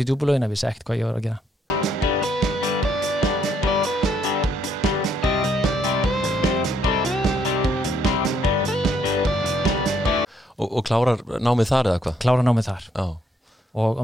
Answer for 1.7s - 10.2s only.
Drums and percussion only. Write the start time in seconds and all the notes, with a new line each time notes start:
1.83 snare, closed hi-hat
2.02 kick
2.23 closed hi-hat
2.42 kick, snare
2.63 closed hi-hat
2.83 kick
3.02 closed hi-hat
3.23 kick, snare
3.43 snare, closed hi-hat
3.63 kick
3.83 closed hi-hat
4.03 kick, snare
4.23 closed hi-hat
4.44 kick
4.64 closed hi-hat
4.84 kick, snare
5.04 snare, closed hi-hat
5.24 kick
5.44 closed hi-hat
5.64 kick, snare
5.84 closed hi-hat
6.04 kick
6.24 closed hi-hat
6.44 kick, snare
6.64 snare, closed hi-hat
6.84 kick
7.05 closed hi-hat
7.24 kick, snare
7.45 closed hi-hat
7.64 kick
7.84 closed hi-hat
8.05 kick, snare
8.25 snare, closed hi-hat
8.45 kick
8.65 closed hi-hat
8.85 kick, snare
9.05 closed hi-hat
9.25 kick
9.46 closed hi-hat
9.65 kick, snare
9.86 snare, closed hi-hat
10.06 kick